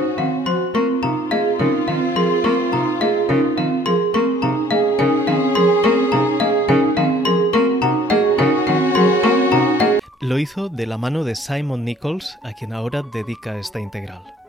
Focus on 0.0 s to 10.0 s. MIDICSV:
0, 0, Header, 1, 7, 480
1, 0, Start_track
1, 0, Tempo, 566038
1, 632, Time_signature, 3, 2, 24, 8
1, 8476, End_track
2, 0, Start_track
2, 0, Title_t, "Xylophone"
2, 0, Program_c, 0, 13
2, 153, Note_on_c, 0, 77, 65
2, 309, Note_off_c, 0, 77, 0
2, 392, Note_on_c, 0, 84, 85
2, 548, Note_off_c, 0, 84, 0
2, 635, Note_on_c, 0, 85, 71
2, 789, Note_off_c, 0, 85, 0
2, 871, Note_on_c, 0, 82, 74
2, 1028, Note_off_c, 0, 82, 0
2, 1112, Note_on_c, 0, 77, 91
2, 1268, Note_off_c, 0, 77, 0
2, 1592, Note_on_c, 0, 77, 69
2, 1748, Note_off_c, 0, 77, 0
2, 1833, Note_on_c, 0, 84, 89
2, 1989, Note_off_c, 0, 84, 0
2, 2072, Note_on_c, 0, 85, 73
2, 2228, Note_off_c, 0, 85, 0
2, 2314, Note_on_c, 0, 82, 76
2, 2469, Note_off_c, 0, 82, 0
2, 2553, Note_on_c, 0, 77, 98
2, 2708, Note_off_c, 0, 77, 0
2, 3032, Note_on_c, 0, 77, 73
2, 3188, Note_off_c, 0, 77, 0
2, 3271, Note_on_c, 0, 84, 97
2, 3428, Note_off_c, 0, 84, 0
2, 3512, Note_on_c, 0, 85, 70
2, 3668, Note_off_c, 0, 85, 0
2, 3750, Note_on_c, 0, 82, 76
2, 3907, Note_off_c, 0, 82, 0
2, 3990, Note_on_c, 0, 77, 94
2, 4147, Note_off_c, 0, 77, 0
2, 4230, Note_on_c, 0, 80, 83
2, 4387, Note_off_c, 0, 80, 0
2, 4472, Note_on_c, 0, 77, 80
2, 4628, Note_off_c, 0, 77, 0
2, 4709, Note_on_c, 0, 84, 105
2, 4867, Note_off_c, 0, 84, 0
2, 4950, Note_on_c, 0, 85, 78
2, 5107, Note_off_c, 0, 85, 0
2, 5189, Note_on_c, 0, 82, 86
2, 5347, Note_off_c, 0, 82, 0
2, 5427, Note_on_c, 0, 77, 101
2, 5586, Note_off_c, 0, 77, 0
2, 5670, Note_on_c, 0, 80, 86
2, 5827, Note_off_c, 0, 80, 0
2, 5909, Note_on_c, 0, 77, 88
2, 6067, Note_off_c, 0, 77, 0
2, 6150, Note_on_c, 0, 84, 111
2, 6308, Note_off_c, 0, 84, 0
2, 6388, Note_on_c, 0, 85, 87
2, 6547, Note_off_c, 0, 85, 0
2, 6629, Note_on_c, 0, 82, 90
2, 6787, Note_off_c, 0, 82, 0
2, 6869, Note_on_c, 0, 78, 110
2, 7027, Note_off_c, 0, 78, 0
2, 7112, Note_on_c, 0, 80, 93
2, 7268, Note_off_c, 0, 80, 0
2, 7351, Note_on_c, 0, 78, 81
2, 7508, Note_off_c, 0, 78, 0
2, 7591, Note_on_c, 0, 84, 118
2, 7748, Note_off_c, 0, 84, 0
2, 7832, Note_on_c, 0, 85, 81
2, 7988, Note_off_c, 0, 85, 0
2, 8072, Note_on_c, 0, 82, 92
2, 8228, Note_off_c, 0, 82, 0
2, 8311, Note_on_c, 0, 78, 112
2, 8468, Note_off_c, 0, 78, 0
2, 8476, End_track
3, 0, Start_track
3, 0, Title_t, "Marimba"
3, 0, Program_c, 1, 12
3, 154, Note_on_c, 1, 78, 68
3, 309, Note_off_c, 1, 78, 0
3, 395, Note_on_c, 1, 72, 68
3, 549, Note_off_c, 1, 72, 0
3, 634, Note_on_c, 1, 70, 90
3, 789, Note_off_c, 1, 70, 0
3, 873, Note_on_c, 1, 77, 80
3, 1028, Note_off_c, 1, 77, 0
3, 1116, Note_on_c, 1, 75, 73
3, 1269, Note_off_c, 1, 75, 0
3, 1353, Note_on_c, 1, 70, 86
3, 1508, Note_off_c, 1, 70, 0
3, 1592, Note_on_c, 1, 77, 70
3, 1748, Note_off_c, 1, 77, 0
3, 1833, Note_on_c, 1, 70, 75
3, 1988, Note_off_c, 1, 70, 0
3, 2070, Note_on_c, 1, 70, 93
3, 2228, Note_off_c, 1, 70, 0
3, 2308, Note_on_c, 1, 77, 75
3, 2467, Note_off_c, 1, 77, 0
3, 2552, Note_on_c, 1, 75, 75
3, 2708, Note_off_c, 1, 75, 0
3, 2790, Note_on_c, 1, 70, 89
3, 2947, Note_off_c, 1, 70, 0
3, 3033, Note_on_c, 1, 77, 76
3, 3188, Note_off_c, 1, 77, 0
3, 3275, Note_on_c, 1, 70, 76
3, 3429, Note_off_c, 1, 70, 0
3, 3514, Note_on_c, 1, 70, 99
3, 3669, Note_off_c, 1, 70, 0
3, 3755, Note_on_c, 1, 77, 82
3, 3909, Note_off_c, 1, 77, 0
3, 3997, Note_on_c, 1, 75, 79
3, 4150, Note_off_c, 1, 75, 0
3, 4236, Note_on_c, 1, 70, 94
3, 4390, Note_off_c, 1, 70, 0
3, 4476, Note_on_c, 1, 77, 85
3, 4630, Note_off_c, 1, 77, 0
3, 4714, Note_on_c, 1, 70, 78
3, 4869, Note_off_c, 1, 70, 0
3, 4953, Note_on_c, 1, 70, 106
3, 5108, Note_off_c, 1, 70, 0
3, 5190, Note_on_c, 1, 77, 81
3, 5347, Note_off_c, 1, 77, 0
3, 5433, Note_on_c, 1, 75, 84
3, 5588, Note_off_c, 1, 75, 0
3, 5670, Note_on_c, 1, 70, 93
3, 5827, Note_off_c, 1, 70, 0
3, 5911, Note_on_c, 1, 77, 88
3, 6068, Note_off_c, 1, 77, 0
3, 6152, Note_on_c, 1, 70, 86
3, 6308, Note_off_c, 1, 70, 0
3, 6390, Note_on_c, 1, 70, 113
3, 6547, Note_off_c, 1, 70, 0
3, 6633, Note_on_c, 1, 78, 90
3, 6788, Note_off_c, 1, 78, 0
3, 6869, Note_on_c, 1, 75, 90
3, 7027, Note_off_c, 1, 75, 0
3, 7114, Note_on_c, 1, 70, 101
3, 7269, Note_off_c, 1, 70, 0
3, 7351, Note_on_c, 1, 78, 89
3, 7508, Note_off_c, 1, 78, 0
3, 7593, Note_on_c, 1, 70, 85
3, 7749, Note_off_c, 1, 70, 0
3, 7831, Note_on_c, 1, 70, 110
3, 7988, Note_off_c, 1, 70, 0
3, 8069, Note_on_c, 1, 78, 94
3, 8227, Note_off_c, 1, 78, 0
3, 8306, Note_on_c, 1, 75, 90
3, 8466, Note_off_c, 1, 75, 0
3, 8476, End_track
4, 0, Start_track
4, 0, Title_t, "Clarinet"
4, 0, Program_c, 2, 71
4, 0, Note_on_c, 2, 66, 82
4, 480, Note_off_c, 2, 66, 0
4, 635, Note_on_c, 2, 65, 80
4, 3360, Note_off_c, 2, 65, 0
4, 3509, Note_on_c, 2, 68, 85
4, 6237, Note_off_c, 2, 68, 0
4, 6388, Note_on_c, 2, 66, 90
4, 8476, Note_off_c, 2, 66, 0
4, 8476, End_track
5, 0, Start_track
5, 0, Title_t, "String section"
5, 0, Program_c, 3, 48
5, 0, Note_on_c, 3, 61, 87
5, 0, Note_on_c, 3, 66, 83
5, 476, Note_off_c, 3, 66, 0
5, 477, Note_off_c, 3, 61, 0
5, 631, Note_on_c, 3, 60, 76
5, 631, Note_on_c, 3, 65, 77
5, 3357, Note_off_c, 3, 60, 0
5, 3358, Note_off_c, 3, 65, 0
5, 3510, Note_on_c, 3, 68, 81
5, 3511, Note_on_c, 3, 61, 85
5, 6237, Note_off_c, 3, 68, 0
5, 6238, Note_off_c, 3, 61, 0
5, 6386, Note_on_c, 3, 61, 94
5, 6387, Note_on_c, 3, 66, 92
5, 8476, Note_off_c, 3, 61, 0
5, 8476, Note_off_c, 3, 66, 0
5, 8476, End_track
6, 0, Start_track
6, 0, Title_t, "Vibraphone"
6, 0, Program_c, 4, 11
6, 152, Note_on_c, 4, 60, 68
6, 308, Note_off_c, 4, 60, 0
6, 390, Note_on_c, 4, 66, 86
6, 547, Note_off_c, 4, 66, 0
6, 631, Note_on_c, 4, 60, 73
6, 788, Note_off_c, 4, 60, 0
6, 872, Note_on_c, 4, 63, 70
6, 1028, Note_off_c, 4, 63, 0
6, 1114, Note_on_c, 4, 68, 89
6, 1269, Note_off_c, 4, 68, 0
6, 1352, Note_on_c, 4, 63, 77
6, 1508, Note_off_c, 4, 63, 0
6, 1592, Note_on_c, 4, 60, 74
6, 1748, Note_off_c, 4, 60, 0
6, 1831, Note_on_c, 4, 68, 89
6, 1988, Note_off_c, 4, 68, 0
6, 2070, Note_on_c, 4, 60, 74
6, 2227, Note_off_c, 4, 60, 0
6, 2311, Note_on_c, 4, 63, 70
6, 2468, Note_off_c, 4, 63, 0
6, 2551, Note_on_c, 4, 68, 96
6, 2708, Note_off_c, 4, 68, 0
6, 2792, Note_on_c, 4, 63, 81
6, 2948, Note_off_c, 4, 63, 0
6, 3031, Note_on_c, 4, 60, 74
6, 3188, Note_off_c, 4, 60, 0
6, 3272, Note_on_c, 4, 68, 98
6, 3428, Note_off_c, 4, 68, 0
6, 3511, Note_on_c, 4, 60, 76
6, 3668, Note_off_c, 4, 60, 0
6, 3751, Note_on_c, 4, 63, 77
6, 3908, Note_off_c, 4, 63, 0
6, 3989, Note_on_c, 4, 68, 94
6, 4147, Note_off_c, 4, 68, 0
6, 4232, Note_on_c, 4, 63, 83
6, 4388, Note_off_c, 4, 63, 0
6, 4474, Note_on_c, 4, 60, 79
6, 4629, Note_off_c, 4, 60, 0
6, 4711, Note_on_c, 4, 68, 99
6, 4868, Note_off_c, 4, 68, 0
6, 4951, Note_on_c, 4, 60, 77
6, 5108, Note_off_c, 4, 60, 0
6, 5193, Note_on_c, 4, 63, 81
6, 5348, Note_off_c, 4, 63, 0
6, 5430, Note_on_c, 4, 68, 104
6, 5587, Note_off_c, 4, 68, 0
6, 5671, Note_on_c, 4, 63, 91
6, 5828, Note_off_c, 4, 63, 0
6, 5911, Note_on_c, 4, 60, 84
6, 6068, Note_off_c, 4, 60, 0
6, 6149, Note_on_c, 4, 68, 101
6, 6307, Note_off_c, 4, 68, 0
6, 6390, Note_on_c, 4, 60, 81
6, 6547, Note_off_c, 4, 60, 0
6, 6627, Note_on_c, 4, 63, 85
6, 6786, Note_off_c, 4, 63, 0
6, 6870, Note_on_c, 4, 68, 115
6, 7027, Note_off_c, 4, 68, 0
6, 7109, Note_on_c, 4, 63, 87
6, 7267, Note_off_c, 4, 63, 0
6, 7351, Note_on_c, 4, 60, 80
6, 7508, Note_off_c, 4, 60, 0
6, 7591, Note_on_c, 4, 68, 102
6, 7748, Note_off_c, 4, 68, 0
6, 7830, Note_on_c, 4, 60, 84
6, 7987, Note_off_c, 4, 60, 0
6, 8071, Note_on_c, 4, 63, 89
6, 8228, Note_off_c, 4, 63, 0
6, 8312, Note_on_c, 4, 68, 108
6, 8468, Note_off_c, 4, 68, 0
6, 8476, End_track
7, 0, Start_track
7, 0, Title_t, "Cello"
7, 0, Program_c, 5, 42
7, 148, Note_on_c, 5, 51, 70
7, 240, Note_off_c, 5, 51, 0
7, 388, Note_on_c, 5, 53, 67
7, 480, Note_off_c, 5, 53, 0
7, 629, Note_on_c, 5, 58, 89
7, 720, Note_off_c, 5, 58, 0
7, 871, Note_on_c, 5, 48, 72
7, 961, Note_off_c, 5, 48, 0
7, 1111, Note_on_c, 5, 58, 75
7, 1201, Note_off_c, 5, 58, 0
7, 1353, Note_on_c, 5, 49, 94
7, 1442, Note_off_c, 5, 49, 0
7, 1592, Note_on_c, 5, 51, 74
7, 1682, Note_off_c, 5, 51, 0
7, 1827, Note_on_c, 5, 53, 76
7, 1919, Note_off_c, 5, 53, 0
7, 2069, Note_on_c, 5, 58, 91
7, 2160, Note_off_c, 5, 58, 0
7, 2311, Note_on_c, 5, 48, 75
7, 2401, Note_off_c, 5, 48, 0
7, 2551, Note_on_c, 5, 58, 79
7, 2641, Note_off_c, 5, 58, 0
7, 2791, Note_on_c, 5, 49, 104
7, 2882, Note_off_c, 5, 49, 0
7, 3031, Note_on_c, 5, 51, 75
7, 3121, Note_off_c, 5, 51, 0
7, 3271, Note_on_c, 5, 53, 80
7, 3361, Note_off_c, 5, 53, 0
7, 3512, Note_on_c, 5, 58, 94
7, 3602, Note_off_c, 5, 58, 0
7, 3753, Note_on_c, 5, 48, 78
7, 3843, Note_off_c, 5, 48, 0
7, 3992, Note_on_c, 5, 58, 78
7, 4082, Note_off_c, 5, 58, 0
7, 4230, Note_on_c, 5, 49, 106
7, 4321, Note_off_c, 5, 49, 0
7, 4471, Note_on_c, 5, 51, 82
7, 4562, Note_off_c, 5, 51, 0
7, 4711, Note_on_c, 5, 53, 83
7, 4801, Note_off_c, 5, 53, 0
7, 4950, Note_on_c, 5, 58, 98
7, 5041, Note_off_c, 5, 58, 0
7, 5191, Note_on_c, 5, 48, 85
7, 5282, Note_off_c, 5, 48, 0
7, 5429, Note_on_c, 5, 58, 79
7, 5520, Note_off_c, 5, 58, 0
7, 5668, Note_on_c, 5, 49, 110
7, 5759, Note_off_c, 5, 49, 0
7, 5909, Note_on_c, 5, 51, 87
7, 6000, Note_off_c, 5, 51, 0
7, 6151, Note_on_c, 5, 53, 83
7, 6242, Note_off_c, 5, 53, 0
7, 6391, Note_on_c, 5, 58, 101
7, 6481, Note_off_c, 5, 58, 0
7, 6628, Note_on_c, 5, 48, 86
7, 6720, Note_off_c, 5, 48, 0
7, 6869, Note_on_c, 5, 58, 94
7, 6960, Note_off_c, 5, 58, 0
7, 7109, Note_on_c, 5, 49, 111
7, 7200, Note_off_c, 5, 49, 0
7, 7351, Note_on_c, 5, 51, 89
7, 7442, Note_off_c, 5, 51, 0
7, 7592, Note_on_c, 5, 54, 91
7, 7682, Note_off_c, 5, 54, 0
7, 7831, Note_on_c, 5, 58, 101
7, 7921, Note_off_c, 5, 58, 0
7, 8069, Note_on_c, 5, 48, 88
7, 8160, Note_off_c, 5, 48, 0
7, 8310, Note_on_c, 5, 58, 95
7, 8401, Note_off_c, 5, 58, 0
7, 8476, End_track
0, 0, End_of_file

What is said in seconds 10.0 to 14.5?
Lo hizo de la mano de Simon Nichols, a quien ahora dedica esta integral.